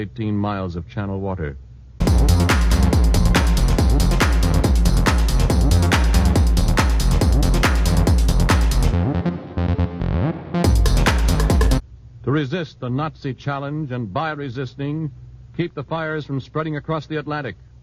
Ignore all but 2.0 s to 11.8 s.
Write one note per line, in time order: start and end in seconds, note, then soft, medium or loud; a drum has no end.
2.00 8.93 F3 medium
2.07 2.20 F2 loud
2.07 kick loud
2.07 closed hi-hat medium
2.07 tambourine medium
2.18 2.27 D#3 medium
2.18 closed hi-hat medium
2.29 2.47 F2 medium
2.29 2.35 F2 medium
2.29 open hi-hat loud
2.29 tambourine medium
2.40 2.43 F3 medium
2.40 closed hi-hat soft
2.50 kick loud
2.50 snare loud
2.50 clap loud
2.50 closed hi-hat medium
2.50 tambourine loud
2.61 open hi-hat medium
2.71 2.89 C2 medium
2.71 2.81 F2 medium
2.71 clap soft
2.71 open hi-hat loud
2.71 tambourine medium
2.83 2.88 F2 loud
2.83 closed hi-hat medium
2.93 2.99 F2 loud
2.93 kick loud
2.93 closed hi-hat medium
2.93 tambourine medium
3.04 closed hi-hat medium
3.14 3.32 D#1 medium
3.14 3.18 F2 medium
3.14 kick medium
3.14 open hi-hat loud
3.14 tambourine medium
3.25 3.29 F2 medium
3.25 closed hi-hat medium
3.36 3.42 F#2 medium
3.36 kick loud
3.36 snare loud
3.36 clap loud
3.36 closed hi-hat medium
3.36 tambourine medium
3.47 snare soft
3.47 closed hi-hat medium
3.57 3.75 F1 loud
3.57 open hi-hat loud
3.57 tambourine medium
3.68 3.74 D#2 medium
3.68 snare soft
3.68 closed hi-hat medium
3.78 3.91 F2 loud
3.78 kick loud
3.78 closed hi-hat medium
3.78 tambourine medium
3.90 3.98 D#3 medium
3.90 closed hi-hat soft
4.00 4.18 F1 medium
4.00 4.06 F2 medium
4.00 open hi-hat loud
4.00 tambourine medium
4.11 4.15 F3 medium
4.11 snare soft
4.11 closed hi-hat soft
4.21 kick loud
4.21 snare loud
4.21 clap loud
4.21 closed hi-hat medium
4.21 tambourine loud
4.32 snare soft
4.32 closed hi-hat soft
4.43 4.61 G#1 medium
4.43 4.52 F2 medium
4.43 open hi-hat loud
4.43 tambourine medium
4.54 4.60 F2 loud
4.54 closed hi-hat medium
4.64 4.70 F2 loud
4.64 kick loud
4.64 closed hi-hat medium
4.64 tambourine medium
4.75 closed hi-hat medium
4.75 closed hi-hat soft
4.85 5.04 F1 loud
4.85 4.89 F2 medium
4.85 open hi-hat loud
4.85 tambourine medium
4.97 5.00 F2 medium
4.97 closed hi-hat soft
5.07 5.13 F#2 medium
5.07 kick loud
5.07 snare loud
5.07 clap loud
5.07 closed hi-hat medium
5.07 tambourine medium
5.18 snare medium
5.18 closed hi-hat medium
5.28 5.47 F1 medium
5.28 open hi-hat loud
5.28 tambourine medium
5.39 5.45 D#2 medium
5.39 snare medium
5.39 closed hi-hat medium
5.50 5.63 F2 loud
5.50 kick loud
5.50 closed hi-hat medium
5.50 tambourine medium
5.61 5.70 D#3 medium
5.61 closed hi-hat medium
5.71 5.77 F2 medium
5.71 5.89 F2 medium
5.71 open hi-hat loud
5.71 tambourine medium
5.82 5.86 F3 medium
5.82 closed hi-hat soft
5.92 kick loud
5.92 snare loud
5.92 clap loud
5.92 closed hi-hat medium
5.92 tambourine medium
6.04 open hi-hat medium
6.14 6.32 C2 medium
6.14 6.23 F2 medium
6.14 clap soft
6.14 open hi-hat loud
6.14 tambourine medium
6.25 6.31 F2 loud
6.25 closed hi-hat medium
6.36 6.42 F2 loud
6.36 kick loud
6.36 closed hi-hat medium
6.36 tambourine medium
6.47 closed hi-hat medium
6.57 6.75 D#1 medium
6.57 6.61 F2 medium
6.57 open hi-hat loud
6.57 tambourine medium
6.68 6.72 F2 medium
6.68 closed hi-hat soft
6.78 6.85 F#2 medium
6.78 kick loud
6.78 snare loud
6.78 clap loud
6.78 closed hi-hat medium
6.78 tambourine medium
6.89 snare soft
6.89 closed hi-hat medium
7.00 7.18 F1 loud
7.00 open hi-hat loud
7.00 tambourine medium
7.11 7.17 D#2 medium
7.11 snare soft
7.11 closed hi-hat medium
7.21 7.34 F2 loud
7.21 kick loud
7.21 closed hi-hat medium
7.21 tambourine medium
7.32 7.41 D#3 medium
7.32 closed hi-hat soft
7.43 7.61 F1 loud
7.43 7.49 F2 medium
7.43 open hi-hat loud
7.43 tambourine medium
7.54 7.57 F3 medium
7.54 snare soft
7.54 closed hi-hat medium
7.64 kick loud
7.64 snare loud
7.64 clap loud
7.64 closed hi-hat medium
7.64 tambourine medium
7.75 snare soft
7.75 closed hi-hat medium
7.86 8.04 G#1 medium
7.86 7.95 F2 medium
7.86 open hi-hat loud
7.86 tambourine medium
7.97 8.03 F2 loud
7.97 closed hi-hat medium
8.07 8.13 F2 loud
8.07 kick loud
8.07 closed hi-hat medium
8.07 tambourine medium
8.18 closed hi-hat medium
8.18 closed hi-hat soft
8.28 8.47 F1 loud
8.28 8.32 F2 medium
8.28 open hi-hat loud
8.28 tambourine medium
8.40 8.43 F2 medium
8.40 closed hi-hat medium
8.49 8.56 F#2 medium
8.49 kick loud
8.49 snare loud
8.49 clap loud
8.49 closed hi-hat medium
8.49 tambourine medium
8.61 snare medium
8.61 closed hi-hat medium
8.71 8.90 F1 medium
8.71 open hi-hat loud
8.71 tambourine medium
8.83 8.88 D#2 medium
8.83 snare medium
8.83 closed hi-hat medium
8.93 9.06 F2 loud
9.04 9.12 D#3 medium
9.14 9.20 F2 medium
9.25 9.29 F3 medium
9.57 9.66 F2 medium
9.68 9.74 F2 loud
9.79 9.85 F2 loud
10.00 10.13 F1 medium
10.11 10.23 F#2 medium
10.21 10.31 F3 loud
10.54 10.62 F3 medium
10.64 10.73 F2 medium
10.64 11.80 F3 medium
10.64 kick loud
10.64 closed hi-hat medium
10.64 tambourine medium
10.64 sub drop medium
10.75 closed hi-hat medium
10.86 11.04 F1 loud
10.86 cross-stick medium
10.86 open hi-hat loud
10.86 tambourine medium
10.97 11.02 D#2 medium
10.97 snare medium
10.97 closed hi-hat medium
11.06 11.13 F2 medium
11.06 kick loud
11.06 cross-stick medium
11.06 snare loud
11.06 clap loud
11.06 closed hi-hat medium
11.06 tambourine medium
11.18 snare soft
11.18 closed hi-hat medium
11.28 11.47 G#1 medium
11.28 11.35 F2 medium
11.28 open hi-hat loud
11.28 tambourine medium
11.40 cross-stick medium
11.40 closed hi-hat medium
11.50 11.56 F3 medium
11.50 kick loud
11.50 closed hi-hat medium
11.50 tambourine medium
11.61 11.67 F2 medium
11.61 cross-stick medium
11.61 closed hi-hat soft
11.61 closed hi-hat medium
11.71 11.80 F1 loud
11.71 11.77 C3 loud
11.71 open hi-hat loud
11.71 tambourine medium